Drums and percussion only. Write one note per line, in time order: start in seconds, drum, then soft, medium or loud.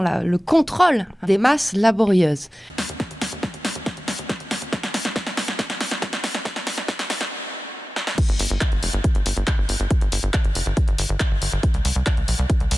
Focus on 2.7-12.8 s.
2.78 snare medium
2.78 open hi-hat loud
2.89 closed hi-hat soft
3.00 kick loud
3.00 snare medium
3.00 closed hi-hat medium
3.11 closed hi-hat medium
3.22 snare medium
3.22 open hi-hat loud
3.32 closed hi-hat medium
3.43 kick loud
3.43 snare medium
3.54 closed hi-hat medium
3.65 snare medium
3.65 open hi-hat loud
3.75 closed hi-hat medium
3.86 kick loud
3.86 snare medium
3.86 closed hi-hat medium
3.97 closed hi-hat soft
4.08 snare medium
4.08 open hi-hat loud
4.19 closed hi-hat medium
4.29 kick loud
4.29 snare medium
4.29 closed hi-hat medium
4.40 closed hi-hat medium
4.51 snare medium
4.51 open hi-hat loud
4.62 closed hi-hat medium
4.73 kick loud
4.73 snare medium
4.73 closed hi-hat medium
4.83 snare medium
4.83 closed hi-hat medium
4.94 snare medium
4.94 open hi-hat loud
5.05 snare medium
5.16 kick loud
5.16 snare loud
5.27 snare medium
5.27 closed hi-hat medium
5.37 snare loud
5.37 open hi-hat loud
5.48 snare medium
5.48 closed hi-hat medium
5.59 kick loud
5.59 snare loud
5.59 closed hi-hat medium
5.70 snare medium
5.70 closed hi-hat medium
5.81 snare loud
5.81 open hi-hat loud
5.91 snare medium
5.91 closed hi-hat medium
6.02 kick loud
6.02 snare medium
6.02 closed hi-hat medium
6.13 snare medium
6.13 closed hi-hat medium
6.24 snare loud
6.24 open hi-hat loud
6.35 snare medium
6.35 closed hi-hat medium
6.45 kick loud
6.45 snare loud
6.45 closed hi-hat medium
6.56 snare medium
6.56 closed hi-hat medium
6.67 snare loud
6.67 open hi-hat loud
6.78 snare medium
6.78 closed hi-hat medium
6.88 kick loud
6.88 snare loud
6.99 snare loud
6.99 closed hi-hat medium
7.10 snare loud
7.10 open hi-hat loud
7.21 snare medium
7.96 snare medium
8.07 snare medium
8.18 kick loud
8.18 closed hi-hat loud
8.18 crash loud
8.29 closed hi-hat soft
8.39 open hi-hat loud
8.50 closed hi-hat soft
8.61 kick loud
8.61 clap loud
8.61 closed hi-hat loud
8.72 closed hi-hat soft
8.83 open hi-hat loud
8.93 closed hi-hat soft
9.04 kick loud
9.04 closed hi-hat loud
9.15 closed hi-hat soft
9.26 open hi-hat loud
9.37 closed hi-hat soft
9.47 kick loud
9.47 clap loud
9.47 closed hi-hat medium
9.69 open hi-hat loud
9.80 closed hi-hat soft
9.91 kick loud
9.91 closed hi-hat medium
10.01 closed hi-hat soft
10.12 open hi-hat loud
10.23 closed hi-hat soft
10.34 kick loud
10.34 clap loud
10.34 closed hi-hat loud
10.45 closed hi-hat soft
10.55 open hi-hat loud
10.66 closed hi-hat soft
10.77 kick loud
10.77 closed hi-hat medium
10.88 closed hi-hat soft
10.98 open hi-hat loud
11.09 closed hi-hat soft
11.20 kick loud
11.20 clap loud
11.20 closed hi-hat loud
11.42 open hi-hat loud
11.52 closed hi-hat soft
11.63 kick loud
11.63 closed hi-hat medium
11.74 closed hi-hat soft
11.85 open hi-hat loud
11.96 closed hi-hat soft
12.06 kick loud
12.06 clap loud
12.06 closed hi-hat loud
12.17 closed hi-hat soft
12.28 open hi-hat loud
12.39 closed hi-hat soft
12.50 kick loud
12.50 closed hi-hat medium
12.60 closed hi-hat soft
12.71 open hi-hat loud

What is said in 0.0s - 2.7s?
le contrôle des masses laborieuses.